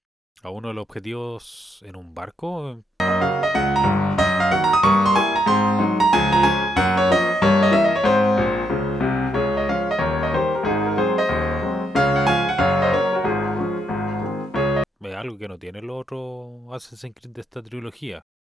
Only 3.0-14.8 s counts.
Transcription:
3.00 3.16 F#2 medium
3.00 3.21 A#3 medium
3.00 3.08 D#5 loud
3.08 3.20 D#5 medium
3.20 3.38 C#3 medium
3.20 3.38 A#3 soft
3.20 3.38 F#4 medium
3.20 3.42 F5 medium
3.43 3.53 D#5 medium
3.54 3.81 C#2 medium
3.54 3.74 F#5 loud
3.76 3.86 A#5 loud
3.84 4.10 G1 medium
3.84 4.10 G2 medium
4.18 4.45 F#2 medium
4.18 4.39 D#5 loud
4.40 4.50 F5 loud
4.51 4.68 D#3 medium
4.51 4.69 A#3 medium
4.51 4.69 F#4 medium
4.51 4.61 F#5 loud
4.64 4.73 A#5 loud
4.73 4.83 D#6 loud
4.83 5.10 G2 medium
4.83 5.02 A#3 medium
4.83 5.03 C#6 loud
5.06 5.15 C6 loud
5.15 5.33 G3 medium
5.15 5.33 A#3 medium
5.15 5.34 E4 medium
5.15 5.36 G#5 loud
5.36 5.46 A#5 medium
5.46 5.74 G#2 medium
5.46 5.65 C4 medium
5.46 6.00 C6 loud
5.79 5.96 F#3 medium
5.79 5.97 G#3 medium
5.79 5.96 D#4 medium
6.00 6.11 A#5 loud
6.13 6.39 C#2 loud
6.13 6.31 F3 medium
6.13 6.33 G#5 loud
6.33 6.43 A#5 loud
6.43 6.61 F3 medium
6.43 6.61 G#3 medium
6.43 6.61 C#4 medium
6.43 6.75 G#5 loud
6.76 7.03 F#2 loud
6.76 6.95 A#3 medium
6.76 6.97 F#5 loud
6.97 7.08 C#5 loud
7.10 7.27 F3 medium
7.10 7.28 A#3 medium
7.10 7.28 C#4 medium
7.10 7.42 D#5 loud
7.42 7.68 G2 loud
7.42 7.60 A#3 medium
7.42 7.62 C#5 loud
7.63 7.73 D#5 medium
7.71 7.89 E3 medium
7.71 7.90 A#3 medium
7.71 7.90 C#4 medium
7.71 7.83 E5 loud
7.84 7.94 D#5 medium
7.96 8.05 C#5 medium
8.04 8.31 G#2 loud
8.04 8.23 C4 medium
8.04 9.02 C5 loud
8.37 8.61 A#1 medium
8.37 8.62 A#2 medium
8.69 8.94 C#2 medium
8.69 8.94 C#3 medium
9.00 9.25 C2 medium
9.00 9.25 C3 medium
9.34 9.61 C#2 medium
9.34 9.62 C#3 medium
9.34 9.55 G#4 medium
9.34 9.56 C#5 medium
9.57 9.67 D#5 medium
9.69 9.86 F3 soft
9.69 9.86 G#3 soft
9.69 9.86 C#4 soft
9.69 9.89 C#5 medium
9.69 9.89 F5 medium
9.91 10.00 D#5 medium
9.98 10.26 D#1 medium
9.98 10.26 D#2 medium
9.98 10.20 A#4 medium
9.98 10.20 C#5 medium
10.23 10.33 D#5 medium
10.33 10.50 D#3 soft
10.33 10.51 G3 soft
10.33 10.51 A#3 soft
10.33 10.53 G4 medium
10.33 10.54 C5 medium
10.55 10.65 G4 soft
10.55 10.65 A#4 medium
10.63 10.91 G#1 medium
10.63 10.91 G#2 medium
10.63 10.85 D#4 medium
10.63 10.86 G#4 medium
10.86 10.97 A#4 medium
10.96 11.14 F#3 soft
10.96 11.15 G#3 soft
10.96 11.15 C4 soft
10.96 11.17 G#4 medium
10.96 11.17 C5 medium
11.18 11.90 C5 medium
11.18 11.94 D#5 medium
11.28 11.56 D#1 medium
11.28 11.56 D#2 medium
11.62 11.80 F#3 soft
11.62 11.80 G#3 soft
11.62 11.81 C4 medium
11.95 12.22 C#2 medium
11.95 12.22 C#3 medium
11.95 12.15 C#5 medium
11.95 12.16 F5 loud
12.16 12.26 F#5 medium
12.26 12.44 F3 soft
12.26 12.44 G#3 medium
12.26 12.45 C#4 medium
12.26 12.47 F5 medium
12.26 12.48 G#5 loud
12.49 12.59 F#5 loud
12.58 12.86 F#1 medium
12.58 12.86 F#2 medium
12.58 12.79 C#5 medium
12.58 12.80 F5 medium
12.82 12.92 C5 medium
12.82 12.92 D#5 medium
12.93 13.10 F#3 soft
12.93 13.10 A#3 soft
12.93 13.10 C#4 soft
12.93 13.11 A#4 medium
12.93 13.13 C#5 medium
13.13 13.24 F#4 medium
13.13 13.24 A#4 medium
13.24 13.52 G#1 medium
13.24 13.51 G#2 medium
13.24 14.40 F4 soft
13.24 14.43 G#4 medium
13.58 13.76 F3 soft
13.58 13.76 G#3 soft
13.58 13.76 C#4 soft
13.88 14.16 G#1 medium
13.88 14.17 G#2 medium
14.21 14.39 D#3 soft
14.21 14.39 G#3 soft
14.21 14.40 C4 soft
14.54 14.81 C#2 medium
14.54 14.81 C#3 medium
14.54 14.75 G#4 medium
14.54 14.76 C#5 medium
14.76 14.84 D#5 medium

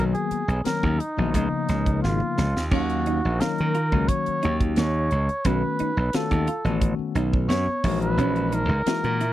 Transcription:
0.00 0.13 B1 medium
0.00 0.41 D#3 medium
0.00 0.41 F#3 medium
0.00 0.41 A#3 medium
0.00 0.42 B3 medium
0.00 0.41 F#4 medium
0.13 0.61 G#4 medium
0.13 closed hi-hat soft
0.31 muted slap bass stroke soft
0.31 closed hi-hat medium
0.48 0.64 B1 medium
0.48 closed hi-hat soft
0.64 0.98 D#3 medium
0.64 0.98 F#3 medium
0.64 0.98 A#3 medium
0.64 0.98 B3 medium
0.64 0.98 C#4 medium
0.64 1.01 A#4 medium
0.64 muted slap bass stroke soft
0.64 snare medium
0.64 closed hi-hat medium
0.83 0.98 D#2 medium
0.83 kick medium
1.00 2.02 D#4 medium
1.00 closed hi-hat medium
1.17 1.33 A#1 medium
1.17 1.34 D#3 medium
1.17 1.34 F#3 medium
1.17 1.34 A#3 medium
1.17 1.34 B3 medium
1.17 1.34 F#4 medium
1.34 1.51 C#2 medium
1.34 2.44 C#3 medium
1.34 2.44 F3 medium
1.34 2.44 A#3 medium
1.34 2.45 B3 medium
1.34 2.45 D#4 medium
1.34 kick medium
1.34 closed hi-hat medium
1.69 2.01 C#2 medium
1.69 snare soft
1.69 closed hi-hat medium
1.86 kick medium
1.86 closed hi-hat soft
2.02 2.20 G#1 medium
2.02 2.67 F4 medium
2.02 snare medium
2.20 muted slap bass stroke soft
2.20 mid tom soft
2.38 2.54 C#2 medium
2.38 snare medium
2.56 2.70 D#2 medium
2.56 snare medium
2.71 3.20 D#2 medium
2.71 3.16 D#3 medium
2.71 3.16 F#3 medium
2.71 3.16 A#3 medium
2.71 3.02 C#4 medium
2.71 3.17 C#4 medium
2.71 3.42 F#4 medium
2.71 3.17 F5 medium
2.71 kick medium
2.71 crash medium
2.90 closed hi-hat soft
3.06 3.37 D#4 medium
3.06 closed hi-hat soft
3.25 3.39 A#1 medium
3.40 3.73 D#3 medium
3.40 3.73 F#3 medium
3.40 3.73 A#3 medium
3.40 3.73 C#4 medium
3.40 3.74 D#4 medium
3.40 3.71 F4 medium
3.40 4.10 A#4 medium
3.40 snare medium
3.40 closed hi-hat medium
3.58 3.91 D#3 medium
3.58 closed hi-hat soft
3.75 4.05 F4 medium
3.75 closed hi-hat soft
3.92 4.07 C#2 medium
3.92 4.79 D#3 medium
3.92 4.80 F#3 medium
3.92 4.80 A#3 medium
3.92 4.80 C#4 medium
3.92 4.80 F#4 medium
3.92 kick medium
4.08 4.61 C#5 medium
4.08 kick medium
4.08 closed hi-hat medium
4.26 muted slap bass stroke soft
4.26 closed hi-hat soft
4.43 4.76 D#2 medium
4.43 4.73 D#4 medium
4.43 closed hi-hat soft
4.60 kick medium
4.60 closed hi-hat soft
4.76 5.09 D#2 medium
4.76 5.08 A#3 medium
4.76 5.48 C#5 medium
4.76 snare medium
4.76 closed hi-hat medium
5.11 5.28 C#2 medium
5.11 closed hi-hat medium
5.29 muted slap bass stroke soft
5.29 closed hi-hat soft
5.45 5.62 B1 loud
5.45 5.90 D#3 medium
5.45 5.90 A3 medium
5.45 5.90 B3 medium
5.45 5.76 C#4 medium
5.45 5.90 C#4 medium
5.45 5.91 F#4 medium
5.45 6.17 B4 medium
5.45 kick medium
5.45 closed hi-hat medium
5.79 6.10 D#4 medium
5.79 muted slap bass stroke soft
5.79 closed hi-hat medium
5.97 6.12 B1 medium
6.13 6.47 D#3 medium
6.13 6.47 A3 medium
6.13 6.47 B3 medium
6.13 6.47 C#4 medium
6.13 6.45 F4 medium
6.13 6.47 F#4 medium
6.13 6.83 A4 medium
6.13 snare loud
6.13 closed hi-hat medium
6.31 6.47 D#2 medium
6.31 kick medium
6.31 closed hi-hat soft
6.47 6.79 F4 medium
6.47 closed hi-hat medium
6.65 6.97 A1 medium
6.65 7.54 D#3 medium
6.65 7.54 A3 medium
6.65 7.54 B3 medium
6.65 7.54 C#4 medium
6.65 7.54 F#4 medium
6.65 closed hi-hat soft
6.82 kick medium
6.82 closed hi-hat medium
6.99 muted slap bass stroke soft
7.15 7.48 B1 medium
7.15 7.47 D#4 medium
7.15 closed hi-hat medium
7.34 kick medium
7.49 7.66 F#2 medium
7.49 7.81 B3 medium
7.49 7.98 C#5 medium
7.49 snare loud
7.49 closed hi-hat medium
7.67 muted slap bass stroke soft
7.84 8.16 A#1 medium
7.84 8.68 A#2 medium
7.84 8.67 E3 medium
7.84 8.68 G#3 medium
7.84 8.68 D#4 medium
7.84 8.68 F#4 medium
7.84 kick medium
7.84 open hi-hat medium
8.02 8.56 B4 medium
8.02 closed hi-hat soft
8.17 8.67 A#1 loud
8.17 8.49 C#4 medium
8.17 closed hi-hat medium
8.36 closed hi-hat soft
8.52 8.83 D#4 medium
8.52 9.32 A#4 medium
8.52 closed hi-hat medium
8.69 8.85 C#2 medium
8.86 9.20 E3 medium
8.86 9.20 G#3 medium
8.86 9.20 A#3 medium
8.86 9.20 D#4 medium
8.86 9.18 E4 medium
8.86 9.21 F#4 medium
8.86 muted slap bass stroke soft
8.86 snare loud
8.86 closed hi-hat medium
9.04 9.32 A#2 medium
9.04 closed hi-hat soft
9.21 9.32 E4 medium
9.21 closed hi-hat medium

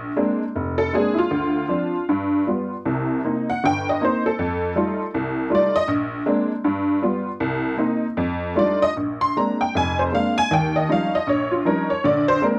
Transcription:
0.00 0.11 A#1 medium
0.17 0.42 G#3 medium
0.17 0.42 A#3 medium
0.17 0.42 C4 medium
0.17 0.42 D4 medium
0.55 0.87 F1 medium
0.78 0.91 A4 medium
0.93 1.18 G#3 medium
0.93 1.18 A#3 soft
0.93 1.18 C4 soft
0.93 1.19 D4 medium
0.93 1.17 G#4 medium
1.14 1.16 E4 medium
1.18 2.04 F4 medium
1.31 1.63 D2 medium
1.68 1.94 F3 medium
1.68 1.95 C4 soft
1.68 1.95 D4 medium
2.09 2.41 G2 medium
2.47 2.72 G3 soft
2.47 2.73 B3 soft
2.47 2.73 F4 medium
2.85 3.19 C2 medium
2.85 3.19 C3 medium
3.24 3.50 A#3 medium
3.24 3.50 C4 soft
3.24 3.50 D#4 medium
3.50 3.63 F#5 medium
3.64 3.96 G1 medium
3.64 3.88 G5 medium
3.89 4.02 D#5 medium
4.01 4.26 A#3 medium
4.01 4.26 C4 soft
4.01 4.27 D#4 medium
4.01 4.26 C5 medium
4.26 5.10 A4 medium
4.39 4.71 F2 medium
4.76 5.01 G3 medium
4.76 5.01 A3 medium
4.76 5.01 D#4 medium
4.76 5.02 F4 medium
5.14 5.46 C2 medium
5.50 5.75 G3 medium
5.50 5.76 A3 medium
5.50 5.76 D#4 medium
5.50 5.76 F4 medium
5.55 5.76 D5 medium
5.76 5.88 D#5 loud
5.88 6.20 A#1 medium
6.26 6.51 G#3 medium
6.26 6.51 A#3 medium
6.26 6.51 C4 medium
6.26 6.51 D4 medium
6.64 6.96 G2 medium
7.02 7.27 G3 medium
7.02 7.27 B3 medium
7.02 7.28 F4 medium
7.40 7.73 C2 medium
7.77 8.04 A#3 medium
7.77 8.04 C4 medium
7.77 8.04 D#4 medium
8.17 8.52 F2 medium
8.55 8.83 G3 medium
8.55 8.83 A3 soft
8.55 8.83 D4 medium
8.55 8.83 D#4 medium
8.55 8.83 F4 medium
8.55 8.83 D5 medium
8.82 8.91 D#5 loud
8.97 9.30 A#1 medium
9.21 9.35 C6 medium
9.37 9.62 G#3 soft
9.37 9.63 A#3 soft
9.37 9.63 C4 soft
9.37 9.63 D4 medium
9.37 9.60 A#5 medium
9.61 9.74 G5 medium
9.75 10.08 F1 medium
9.75 10.08 F2 medium
9.75 9.99 G#5 medium
9.99 10.13 C5 medium
10.12 10.38 G#3 soft
10.12 10.38 A#3 soft
10.12 10.39 C4 soft
10.12 10.39 D4 medium
10.12 10.38 F5 medium
10.38 10.51 G#5 loud
10.51 10.84 D#2 medium
10.51 10.76 G5 medium
10.76 10.89 D#5 medium
10.89 11.15 F3 medium
10.89 11.15 G3 medium
10.89 11.15 C#4 soft
10.89 11.15 D#4 medium
10.89 11.14 F5 medium
11.15 11.28 D#5 medium
11.27 11.60 A#1 medium
11.27 11.52 C#5 medium
11.51 11.65 F4 medium
11.65 11.91 F3 medium
11.65 11.91 G3 soft
11.65 11.91 C#4 soft
11.65 11.91 D#4 medium
11.65 11.89 A#4 medium
11.90 12.03 C#5 medium
12.04 12.36 A#1 medium
12.04 12.36 D3 medium
12.04 12.28 D5 medium
12.28 12.41 C5 medium
12.42 12.58 G#3 medium
12.42 12.58 A#3 medium
12.42 12.58 C4 medium
12.42 12.58 D4 medium
12.42 12.58 A#4 medium

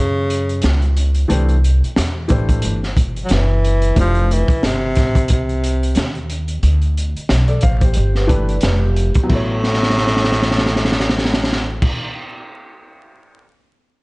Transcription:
0.00 0.60 F#2 medium
0.00 0.98 C#3 medium
0.30 closed hi-hat medium
0.49 closed hi-hat soft
0.62 1.27 C#2 loud
0.62 snare loud
0.62 closed hi-hat medium
0.82 closed hi-hat soft
0.97 closed hi-hat medium
1.15 closed hi-hat soft
1.28 1.80 C2 loud
1.28 1.54 E3 medium
1.28 1.54 A3 medium
1.28 1.54 D4 medium
1.28 1.54 G4 medium
1.28 1.55 C5 medium
1.28 closed hi-hat medium
1.49 closed hi-hat soft
1.64 closed hi-hat medium
1.83 muted upright bass stroke soft
1.83 closed hi-hat soft
1.96 2.29 E2 medium
1.96 snare loud
1.96 closed hi-hat medium
2.28 2.62 A1 loud
2.28 2.77 E3 medium
2.28 2.78 A3 medium
2.28 2.78 D4 medium
2.28 2.79 G4 medium
2.28 2.79 C5 medium
2.28 kick medium
2.28 closed hi-hat medium
2.49 kick medium
2.49 closed hi-hat medium
2.62 3.27 G1 medium
2.62 closed hi-hat medium
2.83 snare soft
2.97 kick loud
2.97 closed hi-hat medium
3.16 closed hi-hat soft
3.25 3.34 F#3 medium
3.25 closed hi-hat medium
3.31 3.94 F#1 medium
3.31 3.98 E3 loud
3.31 snare loud
3.64 closed hi-hat medium
3.82 closed hi-hat medium
3.95 4.46 F1 loud
3.95 4.37 A3 medium
3.95 4.37 D4 medium
3.95 4.37 E4 medium
3.95 4.38 G4 medium
3.95 4.38 C5 medium
3.95 kick medium
3.95 closed hi-hat medium
4.00 4.34 F3 loud
4.15 closed hi-hat soft
4.31 4.67 E3 loud
4.31 closed hi-hat medium
4.48 kick loud
4.48 closed hi-hat soft
4.63 4.97 G1 medium
4.63 5.31 C3 loud
4.63 snare loud
4.63 closed hi-hat medium
4.95 5.28 A1 loud
4.95 kick medium
4.95 snare soft
4.95 closed hi-hat medium
5.15 kick medium
5.15 closed hi-hat soft
5.28 5.93 C2 medium
5.28 6.27 C3 medium
5.28 kick medium
5.28 closed hi-hat medium
5.49 closed hi-hat soft
5.64 closed hi-hat medium
5.83 closed hi-hat soft
5.95 6.60 D#2 medium
5.95 snare loud
5.95 closed hi-hat medium
6.15 closed hi-hat soft
6.30 closed hi-hat medium
6.48 closed hi-hat soft
6.63 7.13 D2 loud
6.63 closed hi-hat medium
6.82 closed hi-hat soft
6.97 closed hi-hat medium
7.16 muted upright bass stroke soft
7.16 closed hi-hat soft
7.29 7.61 B1 medium
7.29 snare loud
7.29 closed hi-hat medium
7.48 7.62 A4 medium
7.48 7.62 D5 medium
7.48 closed hi-hat soft
7.61 7.95 A1 medium
7.61 7.80 C5 medium
7.61 7.81 F5 medium
7.61 kick medium
7.61 closed hi-hat medium
7.81 8.14 G4 medium
7.81 8.13 C5 medium
7.81 kick medium
7.81 closed hi-hat medium
7.94 8.60 G1 medium
7.94 8.15 G4 medium
7.94 closed hi-hat medium
8.15 8.47 G4 medium
8.15 8.47 B4 medium
8.15 snare soft
8.27 8.53 E3 medium
8.27 8.54 A3 medium
8.27 8.54 D4 medium
8.27 8.54 G4 medium
8.27 8.55 B4 medium
8.27 kick loud
8.27 closed hi-hat medium
8.49 8.62 B4 medium
8.49 8.62 D5 medium
8.49 closed hi-hat soft
8.61 9.13 F1 medium
8.61 8.81 G4 medium
8.61 8.81 B4 medium
8.61 snare loud
8.61 closed hi-hat medium
8.82 9.27 G4 medium
8.96 closed hi-hat medium
9.14 muted upright bass stroke medium
9.14 kick medium
9.14 closed hi-hat medium
9.23 11.86 F#3 medium
9.23 11.88 B3 medium
9.29 11.90 A1 medium
9.29 11.91 A2 loud
9.29 11.89 E4 medium
9.29 11.91 A4 medium
9.29 kick medium
9.29 crash medium
9.35 11.92 C#5 medium
9.64 snare soft
9.74 snare soft
9.83 snare medium
9.90 snare medium
9.98 snare medium
10.07 snare medium
10.17 snare medium
10.24 snare medium
10.32 snare medium
10.42 snare medium
10.51 snare medium
10.58 snare medium
10.66 snare medium
10.76 snare medium
10.85 snare medium
10.92 snare medium
11.00 snare medium
11.09 snare medium
11.18 snare medium
11.25 snare medium
11.34 snare loud
11.44 snare medium
11.52 snare medium
11.82 kick loud
11.82 crash loud

